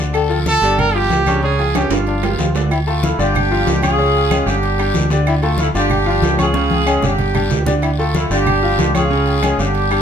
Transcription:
Already playing: D2 D3
0.00 D4 D5
0.14 A4, high conga, low agogo, long guiro, claves
0.29 F3 F4 A4, high conga, low agogo
0.46 A4, high conga, low timbale, short guiro
0.61 G1 D3 D4 G4 D5, high conga, low agogo, short guiro
0.79 A#4, high conga, low conga, low agogo, long guiro, claves
0.94 F3 F4 G4, high conga
1.09 C#2, high conga, low timbale, low agogo, short guiro
1.26 C#3 C#4 D4 C#5, high conga, low agogo, short guiro, claves
1.43 C#3 C#4 G#4 C#5, long guiro
1.59 F3 F4 G#4, high conga, low agogo
1.75 C#4 G4, high conga, high timbale, low agogo, short guiro, claves
1.89 G1 F3 F4 G4, high conga, high timbale, short guiro
2.07 D4, high conga, low agogo, long guiro
2.23 F3 F4 G4, high conga, low timbale, low agogo, claves
2.38 D2 F4, high conga, low timbale, short guiro
2.55 D3 D4 D5, high conga, low timbale, low agogo, short guiro
2.71 E4, high conga, low agogo, long guiro, claves
2.87 A3 F4 A4 A5, high conga, low agogo
3.03 F3 A3 E4 F4 F5, high conga, low timbale, short guiro
3.18 G1 D3 D4 F4 G4 D5, high conga, low agogo, short guiro
3.35 high conga, low conga, low agogo, long guiro, claves
3.51 F3 F4 F5, high conga
3.67 C#2, high conga, low timbale, low agogo, short guiro
3.83 C#4 F4 G#4 C#5 C#6, high conga, low agogo, short guiro, claves
3.98 C#3 C#4 C#5, high conga, long guiro
4.15 high conga, low agogo
4.31 G#3 C#4 G#4 G#5, high conga, low timbale, low agogo, short guiro, claves
4.46 G1 D3 D4 G4 F5 D6, high conga, short guiro
4.63 high conga, low agogo, long guiro
4.78 G3 D4 G4 G5, high conga, low agogo, claves
4.94 D2, high conga, low timbale, short guiro
5.10 D3 D4 G4 D5, high conga, low agogo, short guiro
5.26 E4, high conga, low agogo, long guiro, claves
5.42 A3 F4 A4 A5, high conga, low agogo
5.58 F3 A3 E4 F4 F5, high conga, low timbale, short guiro
5.74 G1 D3 D4 F4 G4 D5, high conga, low agogo, short guiro
5.90 high conga, low conga, low agogo, long guiro, claves
6.06 F3 F4 F5, high conga
6.22 C#2, high conga, low timbale, low agogo, short guiro
6.38 C#4 F4 G#4 C#5 C#6, high conga, low agogo, short guiro, claves
6.54 C#3 C#4 C#5, high conga, long guiro
6.71 high conga, low agogo
6.86 G#3 C#4 G#4 G#5, low timbale, low agogo, short guiro, claves
7.02 G1 D3 D4 G4 F5 D6, low conga, short guiro
7.18 low conga, low agogo, long guiro
7.34 G3 D4 G4 G5, low conga, low agogo, claves
7.49 D2, low conga, low timbale, short guiro
7.66 D3 D4 G4 D5, low conga, low agogo, short guiro
7.82 E4, high conga, low agogo, long guiro, claves
7.99 A3 F4 A4 A5, high conga, low agogo
8.15 F3 A3 E4 F4 F5, high conga, low timbale, short guiro
8.30 G1 D3 D4 F4 G4 D5, high conga, low agogo, short guiro
8.46 high conga, low conga, low agogo, long guiro, claves
8.63 F3 F4 F5, high conga
8.78 C#2, high conga, low timbale, low agogo, short guiro
8.94 C#4 F4 G#4 C#5 C#6, high conga, low agogo, short guiro, claves
9.10 C#3 C#4 C#5, high conga, long guiro
9.27 high conga, low agogo
9.42 G#3 C#4 G#4 G#5, high conga, low timbale, low agogo, short guiro, claves
9.58 G1 D3 D4 G4 F5 D6, high conga, short guiro
9.74 high conga, low agogo, long guiro
9.91 G3 D4 G4 G5, high conga, low agogo, claves

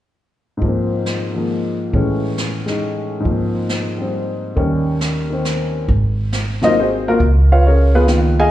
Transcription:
0.57 G#2 F3
0.62 A#3, brush sweep, kick
0.68 C4
1.06 snare, hi-hat pedal
1.35 F3 G#3 A#3
1.93 A2 E3 G#3 C#4, brush sweep, kick
2.38 snare, hi-hat pedal
2.66 G#3 D#4, snare
3.20 G#2 F3
3.25 A#3, brush sweep, kick
3.31 C4
3.69 snare, hi-hat pedal
3.98 G3 C4
4.56 D#2 D#3 G3 C#4, brush sweep, kick
5.01 snare, hi-hat pedal
5.30 D#3 C4
5.45 snare, hi-hat pedal
5.88 G#1, brush sweep, kick
6.33 snare, hi-hat pedal
6.62 C3 F#3 A#3 D#4 F4 A#4 C5 D#5, snare
6.80 C4 F#4 G#4 C5
7.08 A#3 F4 F#4 A#4
7.20 C#2, brush sweep, kick
7.52 F4 B4 C#5 F5
7.67 C#4 G#4 A#4 C#5
7.95 B3 F4 G#4 B4
8.07 D#3 A#3 B3 F4, snare, hi-hat pedal
8.39 G#4 D#5 F5 G#5

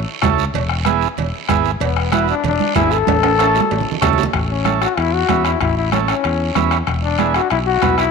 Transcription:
0.22 C#2 C#4 E4 A4, bombo low, bombo rim, cowbell, high conga, low conga, low timbale, short guiro
0.38 short guiro
0.54 E1, bombo low, cowbell, low conga, long guiro
0.69 bombo rim
0.85 B3 E4 G#4, bombo rim, cowbell, high conga, short guiro
1.01 short guiro
1.17 E1, cowbell, low conga, long guiro
1.49 G#1 B3 E4 G#4, bombo low, bombo rim, cowbell, high conga, short guiro
1.65 short guiro
1.80 E1 B3, bombo low, cowbell, long guiro
1.97 bombo rim
2.12 B3 E4 F#4, bombo rim, cowbell, high conga, short guiro
2.28 D4, short guiro
2.44 E1 D4, cowbell, low conga, long guiro
2.60 high conga
2.75 G#1 B3 E4 G#4, bombo low, bombo rim, cowbell, high conga, low timbale, short guiro
2.91 A4, short guiro
3.07 A1, bombo low, cowbell, high conga, high timbale, long guiro
3.23 bombo rim, high timbale
3.38 C#4 E4 A4, bombo rim, cowbell, high timbale, short guiro
3.55 low timbale, short guiro
3.60 high conga
3.71 A1, cowbell, low timbale, long guiro
3.81 low conga
3.92 low conga
4.01 C#2 C#4 E4 A4, bombo low, bombo rim, cowbell, low conga, low timbale, short guiro
4.13 low conga
4.18 low timbale, short guiro
4.23 low conga
4.33 A1, bombo low, bombo rim, high conga, high timbale, long guiro
4.50 C#4
4.65 C#4 E4 A4, bombo rim, high conga, high timbale, short guiro
4.81 F#4, bombo rim, high timbale, short guiro
4.97 E2 E4, bombo rim, high conga, high timbale, long guiro
5.13 F#4
5.29 E2 C#4 E4 B4, bombo low, bombo rim, high conga, high timbale, short guiro
5.45 E4, bombo rim, high timbale, short guiro
5.61 A1 E4, bombo low, bombo rim, high conga, high timbale, long guiro
5.77 E4
5.92 C#4 E4 A4, bombo rim, high conga, high timbale, short guiro
6.08 C#4, bombo rim, high timbale, short guiro
6.24 E2, bombo rim, high conga, high timbale, long guiro
6.55 E2 C#4 E4 B4, bombo low, bombo rim, high conga, high timbale, low timbale, short guiro
6.71 bombo rim, high timbale, short guiro
6.87 E1, bombo low, bombo rim, high conga, high timbale, long guiro
7.03 D4
7.19 B3 E4 G#4, bombo rim, high conga, high timbale, short guiro
7.34 F#4, bombo rim, high timbale, short guiro
7.50 B1 E4, bombo rim, high conga, high timbale, long guiro
7.66 F#4
7.82 B1 B3 E4 B4, bombo low, bombo rim, high conga, high timbale, low timbale, short guiro
7.98 E4, bombo rim, high timbale, short guiro

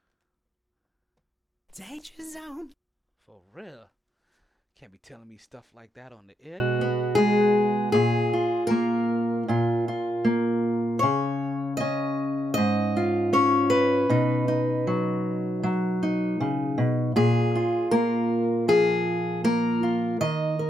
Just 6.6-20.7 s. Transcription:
Already playing: B2 G#3 B3 F#4 G#4
6.81 B3
7.15 G#3 G#4
7.92 A#2 G#4
8.33 F4
8.67 A#3 A#4
9.48 A#2 F4
9.88 F4
10.25 A#3
10.99 C#3 C#5
11.77 C#4 D#5
12.54 G#2 D#5
12.97 F4
13.33 C#4 C#5
13.70 B4
14.09 B2 D#4
14.48 D#4
14.87 F#3
15.63 F#3
16.03 D#4
16.40 C#3
16.78 B2
17.16 A#2 G#4
17.55 F4
17.91 A#3 A#4
18.68 F3 G#4
19.44 A#3 A#4
19.83 F4
20.21 D#3 D#5
20.59 A#4

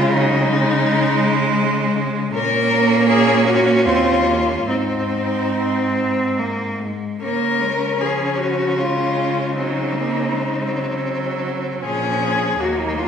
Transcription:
Already playing: C#3 G#3 F4
0.11 F#3 D#4
0.49 G#3
2.33 A#2 A#3 C#4 A#4
3.09 G#4
3.47 F#4
3.85 D#2 C4 F4
4.26 A#3
4.67 G#2 C4 D#4
5.55 C4
6.39 A#3
6.81 G#3
7.20 C#3 A#3 C#4 A#4
7.60 G#3
8.00 F3 G#4
8.39 F#4
8.78 G#3 F4
9.55 F#3 C4 D#4
9.94 A#3
10.32 G#3
10.69 F#3
11.83 A#2 F3 C#4 G#4
12.58 D#2 F#3 A#3 F#4
12.79 D#4
12.98 F4

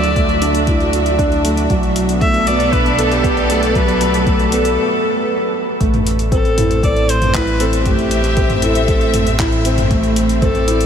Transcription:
Already playing: D2 D3 F#3 A3 D4 E4 F#4 D5 E5
0.04 closed hi-hat, mid tom
0.16 A3, kick, closed hi-hat
0.29 closed hi-hat, mid tom
0.42 D4, closed hi-hat
0.55 closed hi-hat
0.67 E4, kick, closed hi-hat
0.80 closed hi-hat
0.93 closed hi-hat
1.06 closed hi-hat
1.19 D4, kick, closed hi-hat
1.32 closed hi-hat
1.44 A3, closed hi-hat
1.57 closed hi-hat
1.70 B1 B2 F#3, kick, closed hi-hat
1.83 closed hi-hat
1.96 closed hi-hat
2.01 B3
2.09 closed hi-hat
2.21 A3 E5, kick, closed hi-hat
2.34 A4, closed hi-hat, mid tom
2.47 B3 D5, closed hi-hat
2.60 closed hi-hat
2.73 D4 B4, kick, closed hi-hat
2.77 D5
2.86 closed hi-hat
2.99 A4, closed hi-hat, mid tom
3.11 G4, closed hi-hat
3.24 B3, kick, closed hi-hat
3.37 closed hi-hat
3.49 A3 A4, closed hi-hat
3.63 closed hi-hat
3.75 F#3 B4, kick, closed hi-hat
3.88 closed hi-hat
4.01 closed hi-hat
4.14 closed hi-hat, mid tom
4.26 A3 A4, kick, closed hi-hat
4.39 closed hi-hat, mid tom
4.52 B3, closed hi-hat
4.65 closed hi-hat
5.80 A1 A2 A3, kick, closed hi-hat
5.94 closed hi-hat, mid tom
6.07 A3, closed hi-hat
6.19 closed hi-hat
6.32 C4 A4, kick, closed hi-hat
6.45 closed hi-hat
6.57 E4, closed hi-hat, mid tom
6.71 closed hi-hat
6.83 A4 D5, kick, closed hi-hat
6.96 closed hi-hat
7.09 C5, closed hi-hat
7.22 closed hi-hat, mid tom
7.34 E4 B4, kick, clap, closed hi-hat
7.47 closed hi-hat
7.54 E5
7.60 C4 A4, closed hi-hat
7.73 closed hi-hat
7.86 A3 G4, kick, closed hi-hat, mid tom
7.99 closed hi-hat
8.11 closed hi-hat
8.24 closed hi-hat
8.37 C4, kick, closed hi-hat
8.50 closed hi-hat, mid tom
8.62 E4 A4, closed hi-hat
8.75 closed hi-hat
8.88 A4, kick, closed hi-hat
9.01 closed hi-hat
9.14 closed hi-hat, mid tom
9.27 closed hi-hat
9.39 E4, kick, clap, closed hi-hat
9.52 closed hi-hat
9.65 C4, closed hi-hat
9.78 closed hi-hat, mid tom
9.91 A3, kick, closed hi-hat
10.03 closed hi-hat
10.16 closed hi-hat
10.29 closed hi-hat
10.42 C4 A4, kick, closed hi-hat, mid tom
10.48 D5
10.55 closed hi-hat
10.67 E4, closed hi-hat
10.81 closed hi-hat

